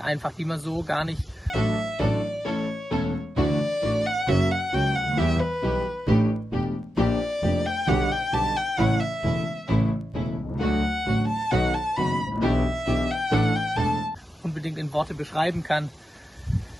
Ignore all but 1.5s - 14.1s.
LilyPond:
<<
  \new Staff \with { instrumentName = "Violin" } { \time 4/4 \key d \major \tempo 4 = 133 e''4 d''4 cis''4. r8 | d''4. fis''8 e''8 fis''8 g''8 fis''8 | e''8 b'4. r2 | d''4. g''8 fis''8 g''8 a''8 g''8 |
fis''8 e''4. r2 | fis''4. a''8 fis''8 a''8 b''8 r8 | e''4. g''8 fis''8 g''8 a''8 r8 | }
  \new Staff \with { instrumentName = "String section" } { \time 4/4 \key d \major <d' fis' a'>8 r8 <d' fis' a'>8 r8 <cis' e' a'>8 r8 <cis' e' a'>8 r8 | <d' e' fis'>8 r8 <d' e' fis'>8 r8 <ais cis' fis'>8 r8 <ais cis' fis'>8 r8 | <b e' g'>8 r8 <b e' g'>8 r8 <a d' g'>8 r8 <a d' g'>8 r8 | <bes d' g'>8 r8 <bes d' g'>8 r8 <b d' g'>8 r8 <b d' g'>8 r8 |
<a cis' e'>8 r8 <a cis' e'>8 r8 <a cis' e'>8 r8 <a cis' e'>8 r8 | <a d' fis'>8 r8 <a d' fis'>8 r8 <b dis' fis'>8 r8 <b dis' fis'>8 r8 | <d' e' g'>8 r8 <d' e' g'>8 r8 <d' e' a'>8 r8 <d' e' a'>8 r8 | }
  \new Staff \with { instrumentName = "Grand piano" } { \clef bass \time 4/4 \key d \major <a,, a, fis a d' a'>8 r8 <a,, a, fis a d' a'>8 r8 <a,, a, e a cis' a'>8 r8 <e,, e, e a cis' a'>8 r8 | <d, d e a d' fis'>8 r8 <a,, a, e a d' fis'>8 r8 <fis, cis fis ais fis'>8 r8 <cis, cis fis ais fis'>8 r32 cis,32 d,32 ees,32 | <e, e g b g'>8 r8 <b,, b, e g b g'>8 r8 <a,, a, e a d' g'>8 r8 <e,, e, e a d' g'>8 r8 | <bes,, bes, f bes d' g'>8 r8 <f,, f, f bes d' g'>8 r8 <b,, b, d g b g'>8 r8 <b,, b, d g b g'>8 r8 |
<a,, a, cis e a e'>8 r8 <e,, e, cis e a e'>8 r8 <a,, a, cis e a e'>8 r8 <e,, e, cis e a e'>8 r32 b,,32 c,32 cis,32 | <d, d fis a fis'>8 r8 <a,, a, d fis a fis'>8 r8 <b,, b, dis fis b fis'>8 r8 <fis,, fis, dis fis b fis'>8 r32 gis,,32 a,,32 bes,,32 | <b,, b, e b d' g'>8 r8 <b,, b, e b d' g'>8 r8 <a,, a, e a d' a'>8 r8 <e,, e, e a d' a'>8 r8 | }
  \new Staff \with { instrumentName = "Double bass" } { \clef bass \time 4/4 \key d \major a,,8 r8 a,,8 r2 r8 | d,8 r8 a,,8 r8 fis,,8 r8 cis,8 d,8 | e,8 r8 b,,8 r8 a,,8 r8 e,,8 r8 | bes,,8 r8 f,,8 r8 b,,8 r8 b,,8 r8 |
a,,8 r8 e,,8 r8 a,,8 r8 e,,8 c,8 | d,8 r8 a,,8 r8 b,,8 r8 fis,,8 a,,8 | b,,8 r8 b,,8 r8 a,,8 r8 e,,8 r8 | }
>>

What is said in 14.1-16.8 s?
unbedingt in Worte beschreiben kann